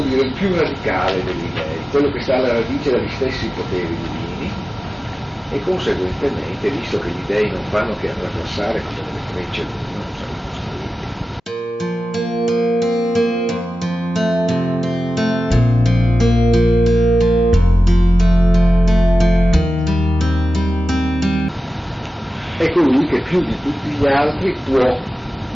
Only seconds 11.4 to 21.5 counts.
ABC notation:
X:1
M:6/8
L:1/8
Q:3/8=59
K:Fmix
V:1 name="Steel-string acoustic guitar" clef=bass
B,, F, B, F, C B, | F,, F, A, C, C A, | B,, F, B, F, B, F, | F,, F, A, F, A, F, |
E, G, C G, C G, |]
V:2 name="Upright bass" clef=bass
z6 | z6 | B,,,6 | F,,,6 |
E,,6 |]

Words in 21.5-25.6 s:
è colui che più di tutti gli altri può